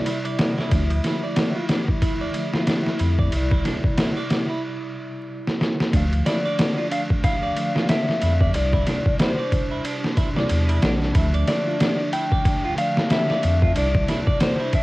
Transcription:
0.00 0.73 C3 medium
0.00 0.73 G3 medium
0.00 0.73 E4 medium
0.00 5.94 E4 medium
0.00 0.73 D5 medium
0.00 5.95 E5 medium
0.06 0.17 E4 medium
0.06 ride medium
0.25 0.56 D5 medium
0.25 ride soft
0.39 snare loud
0.39 ride medium
0.58 0.70 E4 medium
0.58 snare soft
0.69 1.01 D2 medium
0.69 2.30 D3 medium
0.69 2.32 F3 medium
0.69 2.31 A3 medium
0.69 0.82 D4 medium
0.69 kick loud
0.69 ride medium
0.75 2.33 E5 loud
0.90 ride soft
1.04 1.15 E4 medium
1.04 snare medium
1.04 ride medium
1.24 1.54 D5 medium
1.36 snare loud
1.36 ride medium
1.56 1.68 F4 medium
1.69 1.80 D4 medium
1.69 snare loud
1.69 ride medium
1.88 kick medium
2.02 2.13 E4 medium
2.02 kick loud
2.02 ride medium
2.21 2.52 D5 medium
2.33 3.28 D3 medium
2.33 3.30 F3 medium
2.33 3.29 A3 medium
2.33 ride medium
2.38 3.31 E5 medium
2.53 2.66 F4 medium
2.53 snare medium
2.67 2.78 D4 medium
2.67 snare loud
2.67 ride medium
2.86 snare soft
2.99 3.30 F2 loud
2.99 3.11 E4 medium
2.99 ride medium
3.19 3.32 D5 medium
3.19 kick medium
3.31 3.62 C2 medium
3.31 4.62 C3 medium
3.31 4.63 G3 medium
3.31 4.64 E4 medium
3.31 ride medium
3.37 4.65 D5 medium
3.51 3.64 E4 medium
3.51 kick medium
3.65 3.76 D4 medium
3.65 snare soft
3.65 ride medium
3.84 kick medium
3.97 4.08 E4 medium
3.97 snare loud
3.97 ride medium
4.17 4.48 D5 medium
4.30 snare loud
4.30 ride medium
4.50 4.62 E4 medium
5.47 snare medium
5.61 snare medium
5.80 snare medium
5.91 6.23 D2 medium
5.91 7.52 D3 medium
5.91 7.53 A3 medium
5.91 14.82 D4 medium
5.91 6.04 D4 medium
5.91 kick loud
5.91 ride medium
5.95 7.54 F3 medium
5.95 7.55 F5 loud
6.13 ride soft
6.26 6.37 E4 medium
6.26 6.87 D5 loud
6.26 snare medium
6.26 ride medium
6.45 6.76 D5 medium
6.59 snare loud
6.59 ride medium
6.78 6.90 F4 medium
6.91 7.02 D4 medium
6.91 7.01 F5 medium
6.91 ride medium
7.10 kick medium
7.24 7.35 E4 medium
7.24 7.89 F5 loud
7.24 kick loud
7.24 ride medium
7.43 7.73 D5 medium
7.54 8.50 D3 medium
7.54 8.51 A3 medium
7.54 ride medium
7.58 8.52 F3 medium
7.58 8.53 D5 medium
7.75 7.87 F4 medium
7.75 snare medium
7.89 8.00 D4 medium
7.89 8.55 E5 loud
7.89 snare loud
7.89 ride medium
8.09 snare soft
8.21 8.52 F2 loud
8.21 8.32 E4 medium
8.21 ride medium
8.41 8.54 D5 medium
8.41 kick loud
8.52 8.84 C2 medium
8.52 10.31 C3 medium
8.52 10.32 G3 medium
8.52 10.33 E4 medium
8.52 9.16 D5 loud
8.52 ride medium
8.58 10.34 D5 medium
8.73 8.86 E4 medium
8.73 kick medium
8.87 8.98 D4 medium
8.87 snare soft
8.87 ride medium
9.06 kick loud
9.19 9.30 E4 medium
9.19 10.79 C5 medium
9.19 snare loud
9.19 ride medium
9.39 9.69 D5 medium
9.52 kick medium
9.52 ride medium
9.71 9.83 E4 medium
9.85 9.96 D4 medium
9.85 ride medium
10.04 snare soft
10.17 10.28 E4 medium
10.17 kick loud
10.17 ride medium
10.34 11.11 C3 medium
10.34 11.12 G3 medium
10.34 11.13 E4 medium
10.34 10.67 D5 medium
10.34 snare medium
10.40 11.14 D5 medium
10.49 10.80 E2 loud
10.49 ride medium
10.69 10.81 E4 medium
10.69 ride soft
10.82 11.12 A#1 medium
10.82 10.93 D4 medium
10.82 snare loud
10.82 ride medium
11.02 snare soft
11.12 11.45 D2 medium
11.12 12.73 D3 loud
11.12 12.75 F3 medium
11.12 12.74 A3 medium
11.12 11.26 E4 medium
11.12 kick loud
11.12 ride medium
11.18 12.76 E5 loud
11.34 11.65 D5 medium
11.34 ride soft
11.47 12.09 D5 loud
11.47 snare medium
11.47 ride medium
11.67 11.79 F4 medium
11.80 11.91 D4 medium
11.80 snare loud
11.80 ride medium
12.13 12.24 E4 medium
12.13 12.78 G5 loud
12.13 ride medium
12.32 12.63 D5 medium
12.32 kick loud
12.45 kick loud
12.45 ride medium
12.65 12.77 F4 medium
12.75 13.71 D3 medium
12.75 13.72 A3 medium
12.75 12.89 D4 medium
12.75 13.11 F5 loud
12.75 ride medium
12.80 13.73 F3 medium
12.80 13.74 D5 medium
12.97 snare medium
13.10 13.21 E4 medium
13.10 13.72 E5 loud
13.10 snare loud
13.10 ride medium
13.30 13.61 D5 medium
13.30 snare soft
13.43 13.73 F2 loud
13.43 ride medium
13.62 13.75 F4 medium
13.62 kick medium
13.73 14.82 C3 medium
13.73 14.82 G3 medium
13.73 13.87 D4 medium
13.73 ride medium
13.77 14.06 C2 medium
13.77 14.82 E4 medium
13.77 14.38 D5 loud
13.77 14.82 D5 medium
13.95 kick medium
14.08 14.19 E4 medium
14.08 snare soft
14.08 ride medium
14.27 14.58 D5 medium
14.27 kick loud
14.41 14.75 C5 medium
14.41 snare loud
14.41 ride loud
14.60 14.72 E4 medium
14.73 14.82 D4 medium
14.73 14.82 E5 medium
14.73 kick medium
14.73 ride medium

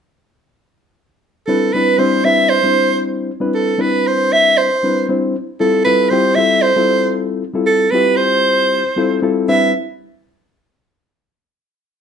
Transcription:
1.47 1.70 G3 medium
1.47 1.70 C4 medium
1.47 1.71 D4 medium
1.47 1.71 E4 medium
1.47 1.75 A4 medium
1.47 1.71 B4 medium
1.73 1.96 G3 medium
1.73 1.97 C4 medium
1.73 1.97 D4 medium
1.73 1.97 E4 medium
1.73 2.00 B4 medium
1.73 1.97 B4 medium
1.98 2.21 G3 medium
1.98 2.22 C4 medium
1.98 2.21 D4 medium
1.98 2.22 E4 medium
1.98 2.26 C5 medium
1.98 2.22 C5 medium
2.24 2.58 G3 medium
2.24 2.59 C4 medium
2.24 2.59 D4 medium
2.24 2.59 E4 medium
2.24 2.59 B4 medium
2.24 2.51 E5 loud
2.50 3.02 C5 medium
2.63 3.30 G3 medium
2.63 3.30 C4 medium
2.63 3.30 D4 medium
2.63 3.30 E4 medium
2.63 3.31 C5 medium
3.40 3.74 G3 medium
3.40 3.74 C4 medium
3.40 3.74 D4 medium
3.40 3.74 E4 medium
3.40 3.75 B4 medium
3.54 3.83 A4 medium
3.78 4.69 G3 medium
3.78 4.69 C4 medium
3.78 4.69 D4 medium
3.78 4.69 E4 medium
3.78 4.69 B4 medium
3.78 4.09 B4 medium
4.07 4.34 C5 medium
4.33 4.59 E5 loud
4.58 5.09 C5 medium
4.83 5.06 G3 medium
4.83 5.06 C4 medium
4.83 5.06 D4 medium
4.83 5.06 E4 medium
4.83 5.06 B4 medium
5.08 5.35 G3 medium
5.08 5.35 C4 medium
5.08 5.35 D4 medium
5.08 5.35 E4 medium
5.08 5.36 C5 medium
5.60 5.83 G3 medium
5.60 5.83 C4 medium
5.60 5.83 E4 medium
5.60 5.83 F4 medium
5.60 5.84 A4 medium
5.60 5.83 A4 medium
5.85 6.09 G3 medium
5.85 6.08 C4 medium
5.85 6.09 E4 medium
5.85 6.09 F4 medium
5.85 6.09 A4 medium
5.85 6.11 B4 medium
6.10 6.34 G3 medium
6.10 6.35 C4 medium
6.10 6.35 E4 medium
6.10 6.35 F4 medium
6.10 6.35 G4 loud
6.10 6.37 C5 medium
6.35 6.71 G3 medium
6.35 6.71 C4 medium
6.35 6.72 E4 medium
6.35 6.72 F4 medium
6.35 6.72 A4 medium
6.35 6.64 E5 loud
6.62 7.15 C5 medium
6.76 7.43 G3 medium
6.76 7.43 C4 medium
6.76 7.43 E4 medium
6.76 7.43 F4 medium
6.76 7.43 A4 medium
7.54 7.87 G3 medium
7.54 7.87 C4 medium
7.54 7.88 E4 medium
7.54 7.88 F4 medium
7.54 7.88 A4 medium
7.66 7.92 A4 medium
7.91 8.82 G3 medium
7.91 8.82 C4 medium
7.91 8.83 E4 medium
7.91 8.83 F4 medium
7.91 8.83 G4 medium
7.91 8.18 B4 medium
8.16 9.21 C5 loud
8.96 9.19 G3 medium
8.96 9.19 C4 medium
8.96 9.19 E4 medium
8.96 9.19 F4 medium
8.96 9.19 A4 medium
9.22 9.47 G3 medium
9.22 9.47 C4 medium
9.22 9.47 E4 medium
9.22 9.48 F4 medium
9.22 9.48 A4 loud
9.48 9.72 G3 medium
9.48 9.72 C4 medium
9.48 9.72 D4 medium
9.48 9.72 E4 medium
9.48 9.72 B4 medium
9.48 9.72 E5 medium

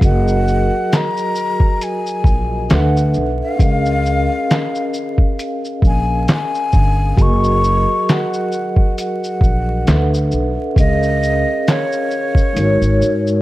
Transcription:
0.00 0.68 F#1 medium
0.00 2.64 F#3 medium
0.00 2.65 F#4 medium
0.00 2.66 G#4 medium
0.00 2.67 A#4 medium
0.00 kick medium
0.00 closed hi-hat medium
0.00 shaker medium
0.04 2.68 D#5 medium
0.04 0.96 F#5 medium
0.28 shaker soft
0.48 shaker soft
0.93 1.85 A#5 loud
0.93 snare loud
0.93 clap medium
0.93 closed hi-hat medium
0.93 shaker medium
1.17 shaker soft
1.35 shaker medium
1.60 kick medium
1.81 2.74 G#5 medium
1.81 closed hi-hat medium
1.81 shaker medium
2.07 shaker soft
2.24 2.67 A#1 medium
2.24 kick medium
2.24 shaker soft
2.69 3.13 D2 medium
2.69 3.59 D4 medium
2.69 3.59 A4 medium
2.69 3.60 B4 medium
2.69 3.60 E5 medium
2.69 3.61 F#5 medium
2.69 3.12 F#5 medium
2.69 snare loud
2.69 clap medium
2.69 closed hi-hat medium
2.69 shaker medium
2.97 shaker soft
3.14 3.39 B1 medium
3.14 shaker soft
3.43 5.16 F5 loud
3.56 4.26 C#2 medium
3.56 7.12 C#4 medium
3.56 7.13 G#4 medium
3.56 7.14 A#4 medium
3.56 kick loud
3.56 closed hi-hat medium
3.56 shaker medium
3.61 7.14 D#5 medium
3.61 7.15 F5 medium
3.86 shaker soft
4.06 shaker soft
4.51 snare loud
4.51 clap medium
4.51 closed hi-hat medium
4.51 shaker medium
4.75 shaker soft
4.94 shaker medium
5.18 kick medium
5.39 closed hi-hat medium
5.39 shaker medium
5.65 shaker soft
5.82 6.25 A#1 medium
5.82 kick medium
5.82 shaker soft
5.87 6.27 G#5 medium
6.28 snare loud
6.28 clap medium
6.28 closed hi-hat medium
6.28 shaker medium
6.33 7.23 G#5 medium
6.55 shaker soft
6.72 7.16 G1 medium
6.72 kick medium
6.72 shaker soft
7.15 7.84 F#1 medium
7.15 9.81 F#3 medium
7.15 9.82 F#4 medium
7.15 9.82 G#4 medium
7.15 kick loud
7.15 closed hi-hat medium
7.15 shaker medium
7.20 9.83 A#4 medium
7.20 9.84 D#5 medium
7.20 8.12 C#6 loud
7.44 shaker soft
7.64 shaker medium
8.09 8.98 F#5 medium
8.09 snare loud
8.09 clap medium
8.09 closed hi-hat medium
8.09 shaker medium
8.34 shaker soft
8.52 shaker soft
8.76 kick medium
8.98 10.29 F#5 medium
8.98 closed hi-hat medium
8.98 shaker medium
9.24 shaker soft
9.41 9.84 A#1 medium
9.41 kick medium
9.41 shaker soft
9.86 10.29 D2 medium
9.86 10.75 D4 medium
9.86 10.76 A4 medium
9.86 10.76 B4 medium
9.86 10.77 E5 medium
9.86 10.77 F#5 medium
9.86 snare loud
9.86 clap medium
9.86 closed hi-hat medium
9.86 shaker medium
10.14 shaker soft
10.31 10.56 B1 medium
10.31 shaker soft
10.74 11.43 C#2 medium
10.74 12.51 C#4 medium
10.74 12.51 G#4 medium
10.74 12.52 A#4 medium
10.74 kick loud
10.74 closed hi-hat medium
10.74 shaker medium
10.79 11.71 D#5 loud
10.79 12.53 D#5 medium
10.79 12.54 F5 medium
11.03 shaker soft
11.23 shaker medium
11.68 13.41 C#5 loud
11.68 snare loud
11.68 clap medium
11.68 closed hi-hat medium
11.68 shaker medium
11.92 shaker soft
12.11 shaker soft
12.35 kick medium
12.35 shaker soft
12.52 12.79 G#1 loud
12.52 13.41 G#3 medium
12.52 13.41 D#4 medium
12.52 13.41 F#4 medium
12.57 13.41 A#4 medium
12.57 13.41 C#5 medium
12.57 closed hi-hat medium
12.57 shaker medium
12.81 12.99 G#1 medium
12.81 shaker soft
13.01 13.41 G#2 medium
13.01 shaker soft
13.27 shaker soft

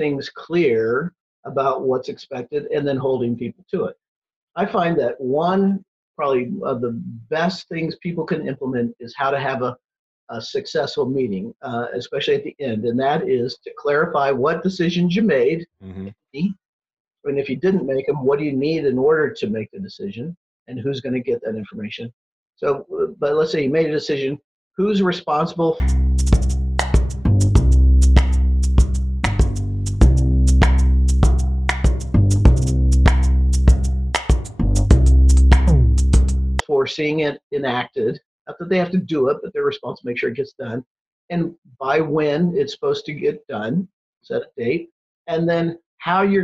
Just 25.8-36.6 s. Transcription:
25.80 27.16 C2 medium
25.88 cabasa soft
26.19 cabasa medium
26.27 cabasa medium
26.33 kick medium
26.33 cabasa soft
26.42 cabasa soft
26.50 cabasa soft
26.79 finger snap medium
26.79 cabasa medium
26.94 kick medium
26.94 cabasa soft
27.11 cabasa soft
27.25 27.45 G1 medium
27.41 cabasa medium
27.55 29.16 C2 medium
27.55 kick medium
27.55 cabasa soft
27.72 cabasa soft
28.02 cabasa medium
28.17 finger snap medium
28.17 kick loud
28.17 cabasa soft
28.33 cabasa soft
28.63 cabasa medium
28.78 kick medium
28.78 cabasa medium
28.95 cabasa soft
29.24 29.92 G1 medium
29.24 finger snap medium
29.24 cabasa medium
29.39 kick medium
29.39 cabasa medium
29.56 cabasa soft
29.87 cabasa medium
30.01 32.07 C2 medium
30.01 kick loud
30.01 cabasa soft
30.17 cabasa soft
30.48 cabasa medium
30.62 finger snap medium
30.62 kick loud
30.62 cabasa soft
30.79 cabasa soft
31.09 cabasa medium
31.23 kick medium
31.23 cabasa soft
31.39 cabasa soft
31.69 finger snap medium
31.69 cabasa medium
31.84 kick medium
31.84 cabasa medium
32.00 cabasa soft
32.14 32.35 G1 medium
32.31 cabasa medium
32.45 34.05 C2 medium
32.45 kick loud
32.45 cabasa soft
32.57 cabasa soft
32.62 cabasa soft
32.67 cabasa soft
32.92 cabasa medium
33.06 finger snap medium
33.06 kick loud
33.06 cabasa medium
33.23 cabasa soft
33.54 cabasa medium
33.68 kick medium
33.68 cabasa soft
33.84 cabasa soft
34.15 finger snap medium
34.15 cabasa medium
34.30 kick medium
34.30 cabasa medium
34.45 cabasa soft
34.59 34.80 G1 medium
34.76 cabasa medium
34.91 36.60 C2 medium
34.91 kick loud
34.91 open hi-hat medium
34.91 cabasa soft
35.06 open hi-hat soft
35.06 cabasa soft
35.29 cabasa medium
35.37 open hi-hat soft
35.52 finger snap medium
35.52 kick loud
35.52 open hi-hat medium
35.52 cabasa medium
35.67 mid tom medium
35.67 cabasa soft
35.98 open hi-hat soft
35.98 cabasa medium
36.13 kick medium
36.13 open hi-hat medium
36.13 cabasa soft
36.29 open hi-hat soft
36.29 cabasa soft

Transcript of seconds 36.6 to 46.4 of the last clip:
for seeing it enacted? Not that they have to do it, but they're responsible to make sure it gets done. And by when it's supposed to get done, set a date. And then how you're